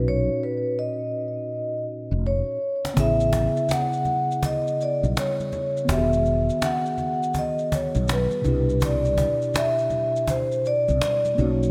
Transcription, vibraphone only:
0.08 0.40 C#5 medium
0.43 0.76 B4 medium
0.79 1.84 D#5 medium
2.27 3.00 C#5 loud
3.00 3.68 E5 loud
3.72 4.40 F#5 loud
4.45 4.82 D#5 loud
4.83 4.98 D5 medium
5.19 5.93 C#5 loud
5.91 6.66 E5 loud
6.64 7.39 F#5 loud
7.39 7.75 D#5 loud
7.75 8.11 C#5 medium
8.12 8.86 B4 medium
8.85 9.59 D5 loud
9.57 10.32 E5 medium
10.30 10.67 C5 medium
10.67 11.41 D5 loud
11.40 11.71 C#5 medium

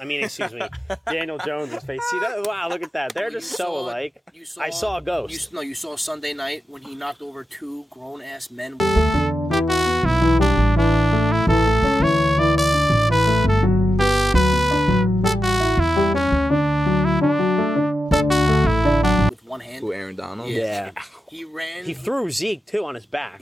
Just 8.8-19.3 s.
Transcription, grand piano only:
8.80 8.93 G3 medium
8.80 8.93 G4 medium
8.96 9.10 A3 medium
8.96 9.11 A4 medium
9.14 9.44 D3 medium
9.14 9.43 D4 medium
9.50 9.79 E3 medium
9.50 9.80 E4 medium
9.85 10.15 B3 medium
9.85 10.15 B4 medium
10.21 10.36 E3 medium
10.21 10.36 E4 medium
10.39 10.69 G3 medium
10.39 10.69 G4 medium
10.76 11.05 E3 medium
10.76 11.05 E4 medium
11.12 11.41 A3 medium
11.12 11.41 A4 medium
11.48 11.62 E3 medium
11.48 11.63 E4 medium
11.66 11.80 A3 medium
11.66 11.80 A4 medium
11.84 11.98 C#4 medium
11.84 11.98 C#5 medium
12.01 12.31 E3 medium
12.01 12.31 E4 medium
12.37 12.66 E3 medium
12.37 12.67 E4 medium
12.73 13.02 D4 medium
12.73 13.02 D5 medium
13.09 13.24 E3 medium
13.09 13.24 E4 medium
13.27 13.56 A3 medium
13.27 13.56 A4 medium
13.63 13.92 F#3 medium
13.63 13.92 F#4 medium
13.99 14.28 B3 medium
13.99 14.28 B4 medium
14.34 14.48 F#3 medium
14.34 14.49 F#4 medium
14.71 14.85 D4 medium
14.71 14.85 D5 medium
14.88 15.17 F#3 medium
14.88 15.17 F#4 medium
15.23 15.53 G3 medium
15.23 15.53 G4 medium
15.60 15.89 E4 medium
15.60 15.89 E5 medium
15.96 16.11 G3 medium
15.96 16.11 G4 medium
16.14 16.43 C#4 medium
16.14 16.43 C#5 medium
16.50 16.79 D3 medium
16.50 16.80 D4 medium
16.86 17.15 F#3 medium
16.86 17.15 F#4 medium
17.21 17.36 D3 medium
17.21 17.36 D4 medium
17.39 17.54 F#3 medium
17.39 17.54 F#4 medium
17.58 17.72 A3 medium
17.58 17.73 A4 medium
17.75 18.05 D3 medium
17.75 18.05 D4 medium
18.12 18.41 D3 medium
18.12 18.41 D4 medium
18.12 18.41 D5 medium
18.48 18.77 A3 medium
18.48 18.78 A4 medium
18.48 18.78 A5 medium
18.85 18.99 D3 medium
18.85 18.99 D4 medium
18.85 18.99 D5 medium
19.03 19.29 F#3 medium
19.03 19.29 F#4 medium
19.03 19.29 F#5 medium

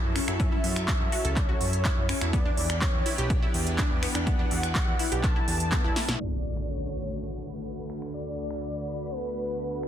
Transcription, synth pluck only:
0.16 0.24 C#4 medium
0.28 0.39 E4 medium
0.40 0.48 C#4 medium
0.52 0.57 E4 medium
1.12 1.17 F#4 medium
1.25 1.36 A4 medium
1.49 1.54 F#4 medium
1.85 1.93 E4 loud
2.09 2.17 C#4 medium
2.21 2.33 E4 medium
2.33 2.42 B3 medium
2.46 2.50 D4 medium
3.06 3.11 E4 medium
3.18 3.30 G4 medium
3.42 3.47 E4 medium
3.78 3.87 D4 loud
4.03 4.11 B3 medium
4.15 4.26 D4 medium
4.27 4.35 B3 medium
4.39 4.44 D4 medium
4.99 5.04 E4 medium
5.12 5.23 G4 medium
5.36 5.41 E4 medium
5.72 5.84 B3 medium
5.84 5.92 E4 loud
5.96 6.05 E4 medium
6.09 6.17 E4 medium

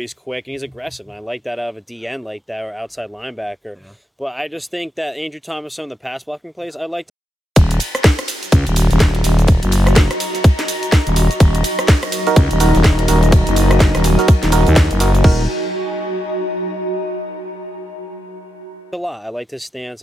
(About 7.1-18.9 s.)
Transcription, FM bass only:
7.56 7.79 D#1 loud
8.52 8.64 C#2 loud
8.67 8.88 D#1 loud
8.91 9.23 D#1 loud
9.24 9.60 D#1 loud
9.63 10.08 F#1 loud
11.07 11.28 D#1 loud
11.40 11.63 D#1 loud
12.36 12.48 C#2 medium
12.51 12.72 D#1 loud
12.75 13.07 D#1 loud
13.08 13.44 D#1 loud
13.47 13.92 F#1 loud
13.95 14.16 D#1 loud
14.43 14.64 D#1 loud
14.67 14.88 D#2 loud
14.91 15.23 F#1 medium
15.24 15.47 D#1 loud

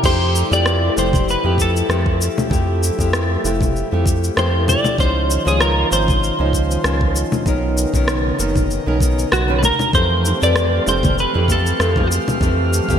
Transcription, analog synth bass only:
0.04 0.44 F2 medium
0.51 0.90 F2 loud
0.97 1.37 F1 medium
1.44 1.83 F2 loud
1.89 2.29 F2 medium
2.51 2.91 F2 medium
2.99 3.37 F2 loud
3.44 3.84 F1 medium
3.92 4.30 F2 loud
4.37 4.77 F2 medium
4.99 5.38 C#2 medium
5.46 5.85 C#2 loud
5.92 6.31 G#1 medium
6.39 6.78 C#2 loud
6.85 7.24 C#2 medium
7.46 7.86 B1 medium
7.94 8.32 B1 loud
8.39 8.79 F#1 loud
8.87 9.25 B1 loud
9.32 9.72 B1 medium
9.94 10.33 F2 medium
10.42 10.80 F2 loud
10.87 11.26 F1 medium
11.35 11.73 F2 medium
11.80 12.19 F2 medium
12.41 12.81 F2 medium
12.89 12.98 F2 loud

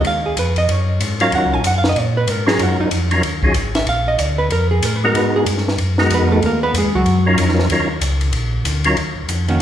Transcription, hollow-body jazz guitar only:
0.07 0.25 F5 loud
0.26 0.37 G#4 medium
0.39 0.57 B4 medium
0.58 0.72 D#5 loud
0.72 1.21 C#5 medium
1.22 1.33 F5 loud
1.35 1.54 F#5 medium
1.54 1.65 G#5 loud
1.67 1.76 F#5 loud
1.78 1.87 F5 medium
1.89 2.00 D#5 medium
2.00 2.17 C#5 medium
2.17 2.30 B4 medium
2.30 2.48 A#4 medium
2.49 2.60 G#4 loud
2.63 2.80 F#4 medium
2.81 2.88 D#4 medium
3.75 3.87 E5 loud
3.89 4.07 F5 loud
4.08 4.21 D#5 loud
4.21 4.39 D5 medium
4.38 4.50 B4 loud
4.52 4.71 A#4 medium
4.71 4.85 G#4 medium
4.85 4.96 A#4 medium
4.96 5.05 B4 loud
5.06 5.18 A#4 medium
5.18 5.35 B4 loud
5.36 5.43 G#4 loud
6.14 6.32 B3 medium
6.14 6.31 B4 loud
6.31 6.43 A3 medium
6.31 6.43 A4 medium
6.46 6.63 A#3 medium
6.46 6.63 A#4 medium
6.63 6.75 B3 medium
6.63 6.74 B4 loud
6.77 6.95 G#3 medium
6.77 6.95 G#4 medium
6.95 7.36 F#3 medium
6.95 7.36 F#4 loud
9.48 9.62 D#3 medium
9.48 9.62 A#3 medium
9.48 9.62 C#4 medium
9.48 9.62 F#4 medium

